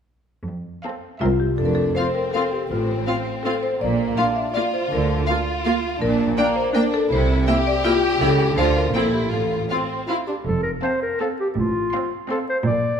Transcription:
0.46 0.76 F2 soft
0.84 1.13 C4 soft
0.84 1.12 A4 soft
0.84 1.12 F5 soft
1.21 1.51 C2 medium
1.21 1.50 C4 soft
1.21 1.39 F4 medium
1.21 1.50 A#4 soft
1.21 1.49 E5 soft
1.40 1.58 G4 medium
1.58 1.90 F1 soft
1.58 1.90 F2 soft
1.58 1.94 D4 soft
1.58 1.65 A4 medium
1.65 1.73 A#4 soft
1.75 1.96 A4 medium
1.95 2.05 C4 soft
1.95 2.68 C4 soft
1.95 2.06 F4 soft
1.95 2.13 C5 medium
1.95 2.04 F5 soft
2.15 2.32 A#4 soft
2.32 2.43 C4 soft
2.32 2.43 F4 soft
2.32 2.49 A4 medium
2.32 2.41 F5 soft
2.53 2.69 G4 soft
2.69 3.01 A1 soft
2.69 3.01 A2 soft
2.69 3.78 C4 soft
2.69 3.22 F4 medium
3.07 3.15 C4 soft
3.07 3.15 F4 soft
3.07 3.15 F5 soft
3.43 3.53 C4 soft
3.43 3.52 F4 soft
3.43 3.61 A4 soft
3.43 3.53 F5 soft
3.63 3.80 C5 medium
3.80 4.12 A#1 soft
3.80 4.11 A#2 soft
3.80 4.16 A#3 soft
3.80 4.15 D5 medium
4.17 4.26 A#3 soft
4.17 4.55 D4 soft
4.17 4.25 F4 soft
4.17 4.25 F5 soft
4.17 4.35 F5 medium
4.36 4.53 E5 medium
4.53 4.64 A#3 soft
4.53 5.25 F4 medium
4.53 4.64 F4 soft
4.53 4.71 D5 medium
4.53 4.62 F5 soft
4.73 4.90 C5 medium
4.91 5.22 D2 soft
4.91 5.22 D3 medium
4.91 5.43 A#4 medium
5.27 5.38 A#3 soft
5.27 6.00 F4 medium
5.27 5.37 F4 soft
5.27 5.35 F5 soft
5.64 5.73 A#3 medium
5.64 5.73 F4 soft
5.64 5.72 F5 soft
6.00 6.31 A#1 medium
6.00 6.31 A#2 medium
6.00 6.36 D4 medium
6.00 6.35 A#4 medium
6.37 6.73 A#3 medium
6.37 6.46 A#3 soft
6.37 6.46 D4 soft
6.37 6.55 D5 medium
6.37 6.46 G5 medium
6.56 6.73 C5 medium
6.75 6.83 A#3 medium
6.75 6.83 D4 soft
6.75 7.10 D4 medium
6.75 6.91 A#4 medium
6.75 6.83 G5 soft
6.94 7.10 A4 medium
7.10 7.41 C2 medium
7.10 7.41 C3 medium
7.10 7.46 E4 medium
7.10 7.46 C5 medium
7.47 7.56 A#3 soft
7.47 7.56 E4 soft
7.47 8.55 G4 medium
7.47 7.65 E5 medium
7.47 7.55 G5 medium
7.67 7.83 D5 medium
7.84 7.92 A#3 medium
7.84 7.92 E4 soft
7.84 8.01 F4 medium
7.84 7.93 G5 medium
8.03 8.20 G4 medium
8.19 8.50 C#2 medium
8.19 8.50 C#3 medium
8.19 8.29 A3 soft
8.19 8.29 E4 soft
8.19 8.55 A4 medium
8.19 8.29 G5 soft
8.56 8.87 D2 medium
8.56 8.87 D3 soft
8.56 8.66 A3 soft
8.56 8.93 F4 medium
8.56 8.66 F4 soft
8.56 8.74 C5 medium
8.56 8.65 F5 soft
8.77 8.94 A#4 medium
8.93 9.25 A#1 medium
8.93 9.25 A#2 soft
8.93 9.03 C4 soft
8.93 9.31 E4 medium
8.93 9.03 E4 soft
8.93 9.12 A4 medium
8.93 9.02 G5 soft
9.14 9.31 G4 medium
9.31 9.64 A1 soft
9.31 9.63 A2 soft
9.31 9.66 F4 soft
9.31 10.23 A4 medium
9.69 10.05 C4 soft
9.69 9.79 C4 soft
9.69 9.80 F4 soft
9.69 9.77 F5 soft
10.06 10.18 C4 soft
10.06 10.15 E4 medium
10.06 10.15 F4 soft
10.06 10.17 F4 soft
10.06 10.16 F5 soft
10.27 10.34 D4 soft
10.27 10.35 G4 soft
10.45 10.75 F1 medium
10.45 10.75 F2 medium
10.45 10.62 A4 medium
10.63 10.72 A#4 medium
10.83 11.11 C4 soft
10.83 11.01 C5 medium
10.83 11.10 F5 soft
10.83 11.10 A5 soft
11.02 11.20 A#4 medium
11.19 11.48 C4 soft
11.19 11.29 A4 medium
11.19 11.47 F5 soft
11.19 11.47 A5 soft
11.40 11.48 G4 medium
11.56 11.86 A1 medium
11.56 11.85 A2 medium
11.56 12.12 F4 medium
11.93 12.21 C4 soft
11.93 12.21 F5 soft
11.93 12.21 C6 medium
12.30 12.57 C4 medium
12.30 12.39 A4 medium
12.30 12.58 F5 soft
12.30 12.58 C6 soft
12.49 12.58 C5 medium
12.66 12.96 A#1 soft
12.66 12.96 A#2 medium
12.66 12.99 D5 medium

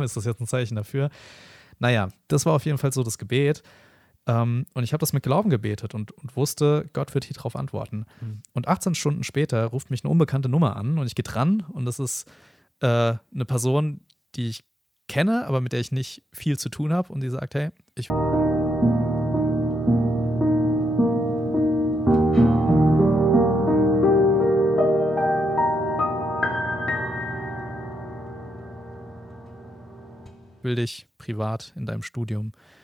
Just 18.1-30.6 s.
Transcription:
18.10 18.78 D#1 soft
18.10 18.78 D#2 soft
18.10 18.82 A#2 soft
18.10 18.62 A#3 soft
18.10 18.33 D#4 soft
18.10 21.23 D#5 soft
18.10 21.23 A#5 soft
18.10 21.26 D#6 soft
18.33 19.13 D#4 soft
18.82 19.66 A#2 soft
19.34 20.20 D#4 soft
19.87 20.76 A#2 soft
20.41 21.32 D#4 soft
20.98 21.87 A#3 soft
21.54 22.07 D#4 soft
22.06 26.93 D#2 soft
22.37 27.24 A#2 soft
22.68 27.55 D#3 soft
22.99 27.86 G3 soft
23.34 28.21 A#3 soft
23.67 28.54 D#4 soft
24.03 28.90 G4 soft
24.40 29.27 A#4 soft
24.78 29.42 D#5 soft
25.17 29.42 G5 soft
25.57 29.42 A#5 soft
25.99 29.42 D#6 soft
26.43 29.42 G6 soft
26.88 29.43 A#6 soft

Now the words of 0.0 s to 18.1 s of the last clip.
Ist das jetzt ein Zeichen dafür? Naja, das war auf jeden Fall so das Gebet. Ähm, und ich habe das mit Glauben gebetet und, und wusste, Gott wird hier drauf antworten. Mhm. Und 18 Stunden später ruft mich eine unbekannte Nummer an und ich gehe dran und das ist äh, eine Person, die ich kenne, aber mit der ich nicht viel zu tun habe und die sagt, hey, ich